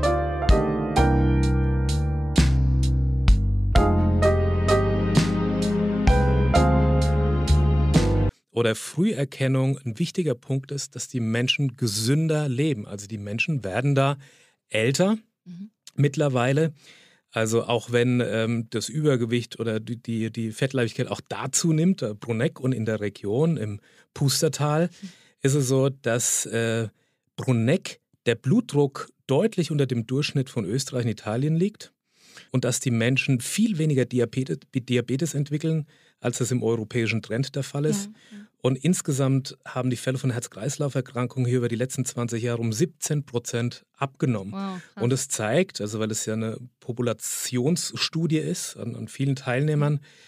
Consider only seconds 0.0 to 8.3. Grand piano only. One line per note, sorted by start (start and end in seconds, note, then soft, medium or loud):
0.00 0.93 G3 medium
0.00 0.50 A3 medium
0.00 0.93 C4 medium
0.00 0.99 D#4 medium
0.00 0.52 G4 medium
0.00 0.99 C5 medium
0.00 0.03 D5 medium
0.00 0.12 D5 medium
0.00 0.50 D#5 medium
0.05 0.14 F4 medium
0.42 0.49 F5 medium
0.50 0.93 D3 soft
0.50 0.93 D#3 soft
0.50 0.93 A3 soft
0.50 0.94 G4 medium
0.50 0.93 D#5 medium
0.97 1.59 E3 medium
0.97 1.59 A#3 medium
0.97 1.59 D4 medium
0.97 2.33 A#4 medium
0.97 2.32 G5 medium
3.75 5.11 F3 medium
3.75 5.12 G#3 medium
3.75 5.12 D#4 medium
3.75 3.88 G#4 medium
3.75 3.86 F5 medium
4.22 4.35 G4 medium
4.22 4.33 D#5 medium
4.68 6.05 G4 medium
4.68 6.12 D#5 loud
6.07 6.52 B4 medium
6.07 6.56 G5 loud
6.54 7.90 F3 medium
6.54 7.90 G#3 medium
6.54 7.91 C4 medium
6.54 8.29 G#4 medium
6.54 8.29 F5 medium
7.94 8.29 D#3 medium
7.94 8.29 F3 medium
7.94 8.29 B3 medium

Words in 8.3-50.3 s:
oder Früherkennung ein wichtiger Punkt ist, dass die Menschen gesünder leben. Also die Menschen werden da älter Mhm. mittlerweile. Also auch wenn ähm, das Übergewicht oder die, die, die Fettleibigkeit auch dazu nimmt, äh, Bruneck und in der Region im Pustertal, ist es so, dass äh, Bruneck der Blutdruck deutlich unter dem Durchschnitt von Österreich und Italien liegt und dass die Menschen viel weniger Diabetes, Diabetes entwickeln, als es im europäischen Trend der Fall ist. Und insgesamt haben die Fälle von Herz-Kreislauf-Erkrankungen hier über die letzten 20 Jahre um 17 Prozent abgenommen. Wow. Und es zeigt, also weil es ja eine Populationsstudie ist an, an vielen Teilnehmern,